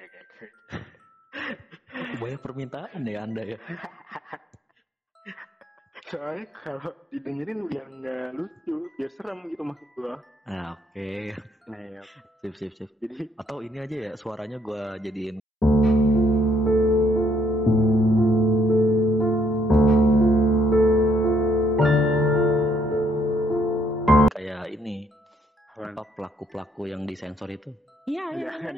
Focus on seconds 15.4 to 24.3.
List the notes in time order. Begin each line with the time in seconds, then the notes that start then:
15.62 D2
16.14 F4
16.66 A4
17.16 F4
17.66 A2
18.17 F4
18.70 A4
19.20 F4
19.70 D2
20.20 F4
20.72 A4
21.24 F4
21.78 D3 A#5 F6
21.85 A6
22.35 F4
22.91 A4
23.50 F4
24.08 D2 C6